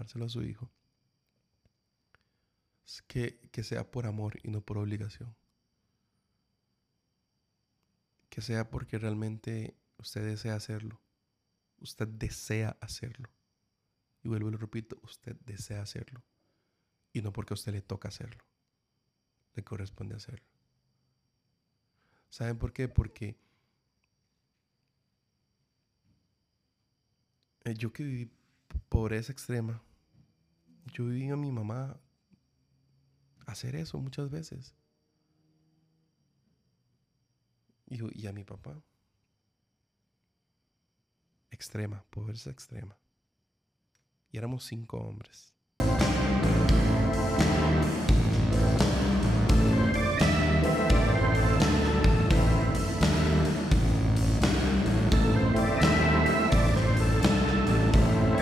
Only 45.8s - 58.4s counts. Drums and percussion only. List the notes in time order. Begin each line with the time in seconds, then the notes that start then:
45.99 snare, open hi-hat
46.43 open hi-hat
46.69 kick, open hi-hat
47.13 open hi-hat
47.39 snare, open hi-hat
47.82 open hi-hat
48.09 kick, open hi-hat
48.32 snare
48.53 open hi-hat
48.79 snare, open hi-hat
49.23 open hi-hat
49.49 kick, open hi-hat
49.94 open hi-hat
50.20 snare, open hi-hat
50.64 open hi-hat
50.90 kick, open hi-hat
51.35 open hi-hat
51.60 snare, open hi-hat
51.84 snare
52.04 kick, open hi-hat
52.31 kick, open hi-hat
52.75 open hi-hat
53.01 snare, open hi-hat
53.45 open hi-hat
53.71 kick, open hi-hat
54.16 open hi-hat
54.42 snare, open hi-hat
54.86 open hi-hat
55.12 kick, open hi-hat
55.56 open hi-hat
55.81 snare, open hi-hat
56.26 open hi-hat
56.52 kick, open hi-hat
56.76 snare
56.97 open hi-hat
57.23 snare, open hi-hat
57.47 snare
57.67 open hi-hat
57.94 kick, open hi-hat
58.38 open hi-hat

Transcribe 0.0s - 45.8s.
dárselo a su hijo, que, que sea por amor y no por obligación. Que sea porque realmente usted desea hacerlo. Usted desea hacerlo. Y vuelvo y lo repito, usted desea hacerlo. Y no porque a usted le toca hacerlo. Le corresponde hacerlo. ¿Saben por qué? Porque eh, yo que viví pobreza extrema, yo viví a mi mamá hacer eso muchas veces. Y, a mi papá. Extrema, pobreza extrema. Y éramos cinco hombres,